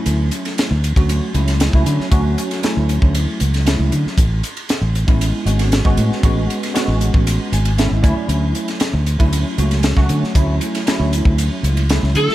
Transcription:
<<
  \new Staff \with { instrumentName = "Lead electric guitar" } { \time 4/4 \key d \lydian \tempo 4 = 116 r1 | r1 | r1 | r1 |
r1 | r2. r8 a'8 | }
  \new Staff \with { instrumentName = "Tine electric piano" } { \time 4/4 \key d \lydian << { r1 | r1 | r1 | r2 r8 gis''8 e''8 d''8 |
r1 | r1 | } \\ { <fis a cis' e'>4~ <fis a cis' e'>16 r8 <fis a cis' fis'>8. <fis a cis' e'>8. <fis a cis' e'>8. | <fis a cis' fis'>4 <fis a cis' e'>4.~ <fis a cis' e'>16 r16 <fis a cis' e'>4 | r4. r16 <gis b cis' e'>8. <gis b cis' fis'>8. <gis b cis' fis'>8. | <gis b cis' fis'>4 <gis b cis' fis'>4.~ <gis b cis' fis'>16 r16 <gis b cis' e'>8 <fis a cis' e'>8~ |
<fis a cis' e'>4~ <fis a cis' e'>16 r8 <fis a cis' e'>8. <fis a cis' fis'>8. <fis a cis' fis'>8. | <fis a cis' e'>4 <fis a cis' e'>4.~ <fis a cis' e'>16 r16 <fis a cis' e'>4 | } >> }
  \new Staff \with { instrumentName = "Fingered electric bass" } { \clef bass \time 4/4 \key d \lydian d,8 r8. d,8 d,8 r16 cis,8. cis,16 d16 r16 | d,8 r8. d,8 d,8 r16 cis,8. cis,16 d16 r16 | a,,8 r8. a,,8 a,,8 r16 gis,,8. gis,,16 a,16 r16 | a,,8 r8. a,,8 a,,8 r16 gis,,8. gis,,16 d,16 r16 |
d,8 r8. d,8 d,8 r16 cis,8. cis,16 d16 r16 | d,8 r8. d,8 d,8 r16 cis,8. cis,16 d16 r16 | }
  \new DrumStaff \with { instrumentName = "Drums" } \drummode { \time 4/4 <hhp cymr>8 <hhp cymr>16 <cymr sn>16 <hhp cymr sn>8 <hhp cymr>16 <bd cymr>16 <hhp cymr>8 <hhp cymr>16 <cymr sn>16 <hhp cymr sn>16 bd16 <hhp cymr>16 sn16 | <hhp bd cymr>8 <hhp cymr>16 <cymr sn>16 <hhp cymr sn>8 <hhp cymr>16 bd16 <hhp cymr>8 <hhp cymr>16 <cymr sn>16 <hhp cymr sn>8 <hhp cymr>16 sn16 | <hhp bd cymr>8 <hhp cymr>16 cymr16 <hhp cymr sn>8 <hhp cymr>16 <bd cymr>16 <hhp cymr>8 <hhp cymr>16 <cymr sn>16 <hhp cymr sn>16 bd16 <hhp cymr>16 sn16 | <hhp bd cymr>8 <hhp cymr>16 <cymr sn>16 <hhp cymr sn>8 <hhp cymr>16 bd16 <hhp cymr>8 <hhp cymr>16 cymr16 <hhp cymr sn>8 <hhp bd cymr>8 |
<hhp cymr>8 <hhp cymr>16 <cymr sn>16 <hhp cymr sn>8 <hhp cymr>16 <bd cymr>16 <hhp cymr>8 <hhp cymr>16 <cymr sn>16 <hhp cymr sn>16 <bd sn>16 <hhp cymr>16 sn16 | <hhp bd cymr>8 <hhp cymr>16 <cymr sn>16 <hhp cymr sn>8 <hhp cymr>16 bd16 <hhp cymr>8 <hhp cymr>16 cymr16 <hhp cymr sn>16 sn16 <hhp cymr>16 sn16 | }
>>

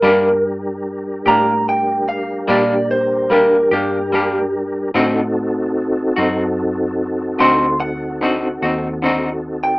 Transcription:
<<
  \new Staff \with { instrumentName = "Clean electric guitar" } { \time 12/8 \key g \minor \tempo 4. = 49 bes'8 r4 bes''8 g''8 f''8 d''8 c''8 bes'8 g'4 r8 | r2. c'''8 fis''2~ fis''16 g''16 | }
  \new Staff \with { instrumentName = "Tonewheel organ" } { \time 12/8 \key g \minor <g d' g' bes'>1. | <c' ees' fis' a'>1. | }
  \new Staff \with { instrumentName = "Clean electric guitar" } { \time 12/8 \key g \minor <g bes d' g'>8 r4 <bes d' g'>8 r4 <g bes d' g'>8 r8 <g bes d' g'>8 <bes d' g'>8 <g bes d' g'>8 r8 | <d c' ees' fis'>8 r4 <c' ees' fis'>8 r4 <d c' ees' fis'>8 r8 <d c' ees' fis'>8 <c' ees' fis'>8 <d c' ees' fis'>8 r8 | }
  \new Staff \with { instrumentName = "Fingered electric bass" } { \clef bass \time 12/8 \key g \minor g,4. a,4. bes,4. g,4. | a,4. fis,4. d,4. ees,4. | }
>>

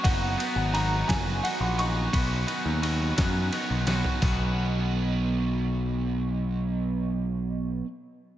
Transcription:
<<
  \new Staff \with { instrumentName = "Upright piano" } { \time 6/8 \key b \major \tempo 4. = 57 fis''4 ais''8 gis''8 fis''8 cis'''8 | b''2 r4 | r2. | r2. | }
  \new Staff \with { instrumentName = "Clean electric guitar" } { \time 6/8 \key b \major <dis b dis' fis'>8 <dis b dis' fis'>8 <dis b dis' fis'>8 <dis b dis' fis'>8 <dis b dis' fis'>8 <dis b dis' fis'>8 | <dis b cis' fis'>8 <dis b cis' fis'>8 <dis b cis' fis'>8 <dis b cis' fis'>8 <dis b cis' fis'>8 <dis b cis' fis'>8 | <dis b cis' fis'>2.~ | <dis b cis' fis'>2. | }
  \new Staff \with { instrumentName = "Overdriven electric guitar" } { \time 6/8 \key b \major <fis b dis' fis'>8 <fis b dis' fis'>8 <fis b dis' fis'>8 <fis b dis' fis'>8 <fis b dis' fis'>8 <fis b dis' fis'>8 | <b, fis b dis' fis'>8 <b, fis b dis' fis'>8 <b, fis b dis' fis'>8 <b, fis b dis' fis'>8 <b, fis b dis' fis'>8 <b, fis b dis' fis'>8 | <b, fis b dis' fis'>2.~ | <b, fis b dis' fis'>2. | }
  \new Staff \with { instrumentName = "Picked electric bass" } { \clef bass \time 6/8 \key b \major fis,,8 r16 gis,,8. fis,,8 r16 ais,,8. | b,,8 r16 dis,8. fis,8 r16 b,,8 r16 | b,,2.~ | b,,2. | }
  \new DrumStaff \with { instrumentName = "Drums" } \drummode { \time 6/8 <bd cymr>8 cymr8 cymr8 <bd cymr sn>8 cymr8 cymr8 | <bd cymr>8 cymr8 cymr8 <bd cymr sn>8 cymr8 <cymr sn>16 tomfh16 | <hho bd tomfh>4. r4. | r4. r4. | }
>>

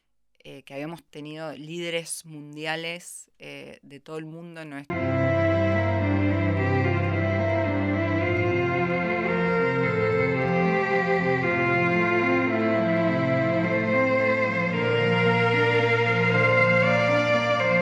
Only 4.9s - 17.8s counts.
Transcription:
<<
  \new Staff \with { instrumentName = "Cello" } { \time 3/4 \key f \major \tempo 4 = 56 c''2. | c''2. | c''2. | f''2. | }
  \new Staff \with { instrumentName = "Cello" } { \time 3/4 \key f \major e'4 d'16 e'16 g'16 f'16 e'8 d'16 e'16 | f'4 bes'8 a'8 g'4 | f'4 e'4 c''4 | bes'4. c''8 d''8. c''16 | }
  \new Staff \with { instrumentName = "Cello" } { \clef bass \time 3/4 \key f \major c16 e16 g16 bes16 g16 e16 c16 e16 g16 bes16 g16 e16 | a,16 c16 f16 a16 f16 c16 a,16 c16 f16 a16 f16 c16 | c16 f16 a16 c'16 a16 f16 c16 f16 a16 c'16 a16 f16 | d16 f16 bes16 d'16 bes16 f16 d16 f16 bes16 d'16 bes16 f16 | }
  \new Staff \with { instrumentName = "Cello" } { \clef bass \time 3/4 \key f \major g,2. | f,2. | a,2. | bes,2. | }
>>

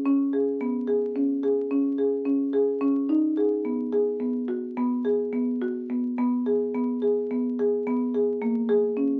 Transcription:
\new Staff \with { instrumentName = "Marimba" } { \time 11/8 \key gis \minor \tempo 4 = 108 cis'8 gis'8 b8 gis'8 cis'8 gis'8 cis'8 gis'8 cis'8 gis'8 cis'8 | dis'8 gis'8 b8 gis'8 b8 fis'8 b8 gis'8 b8 fis'8 b8 | b8 gis'8 b8 gis'8 b8 gis'8 b8 gis'8 ais8 gis'8 cis'8 | }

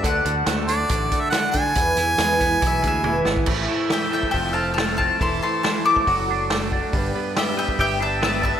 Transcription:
<<
  \new Staff \with { instrumentName = "Mandolin" } { \time 4/4 \key a \minor \tempo 4 = 139 fis''4~ fis''16 r2 r8. | r2 e''8 e''4~ e''16 r16 | r4 <e'' g''>8 <e'' g''>8 <e'' g''>8 <f'' a''>8 <f'' a''>8 <f'' a''>8 | <a'' c'''>8 <a'' c'''>8 <a'' c'''>8 d'''2 r8 |
r4 <e'' g''>8 <e'' g''>8 <e'' g''>8 <e'' a''>8 <e'' a''>8 <e'' a''>8 | }
  \new Staff \with { instrumentName = "Harmonica" } { \time 4/4 \key a \minor r4. d''4~ d''16 e''16 fis''8 gis''8~ | gis''2.~ gis''8 r8 | r1 | r1 |
r1 | }
  \new Staff \with { instrumentName = "Steel-string acoustic guitar" } { \time 4/4 \key a \minor <d a d' fis' a'>8 <d' fis' a'>8 <d a d' fis' a'>8 <d' fis' a'>8 <a d' fis' a'>8 <d' fis' a'>8 <d a d' fis' a'>8 <d' fis' a'>8 | <e b e' gis' b'>8 <e' gis' b'>8 <e b e' gis' b'>8 <e' gis' b'>8 <b e' b'>8 <e' gis' b'>8 <e b e' gis' b'>8 <e' gis' b'>8 | <a, e a c' e' a'>8 <a c' e' a'>8 <a c' e'>8 <a c' e' a'>8 <f a c' f' a'>8 <c' f' a'>8 <a c' f'>8 <c' f' a'>8 | <e a c' e' a'>8 <c' e' a'>8 <a c' e' a'>8 <c' e' a'>8 <fis a d' fis' a'>8 <d' fis' a'>8 <a d' fis' a'>8 <d' fis' a'>8 |
<g d' g' b'>8 <d' g' b'>8 <g d' g' b'>8 <d' g' b'>8 <g d' g' b'>8 <d' g' b'>8 <g d' g' b'>8 <d' g' b'>8 | }
  \new Staff \with { instrumentName = "Clean electric guitar" } { \time 4/4 \key a \minor d8 d8 a8 d'8 d8 a8 d8 d'8 | e,8 e8 gis8 b8 e8 gis8 e8 b8 | a,8 a8 e8 a8 f,8 c'8 a8 c'8 | e8 a8 e8 a8 fis8 d'8 a8 d'8 |
g,8 b8 g8 b8 g'8 d'8 b8 d'8 | }
  \new Staff \with { instrumentName = "Fingered electric bass" } { \clef bass \time 4/4 \key a \minor d,8 d,8 d,4 a,,8 r4 d8 | e,8 e,8 e,4 b,,8 d,8 e,,8 gis,,8 | a,,8 r4. f,,2 | e,,8 r4. fis,,2 |
g,,8 r4. g,,2 | }
  \new DrumStaff \with { instrumentName = "Drums" } \drummode { \time 4/4 <hh bd>8 hh8 <hh sn>8 hh8 <hh bd>8 <hh bd>8 <hh sn>8 <hh bd>8 | <hh bd>8 hh8 <hh sn>8 <hh bd>8 <hh bd>8 <hh bd>8 tommh8 sn16 bd16 | <cymc bd>4 <hho sn>8. bd16 <hho bd>4 <hho sn>8 bd8 | <hho bd>4 <hho sn>8. bd16 <hho bd>4 <hho sn>8 bd8 |
<hho bd>4 <hho sn>8. bd16 <hho bd>4 <hho sn>8 bd8 | }
>>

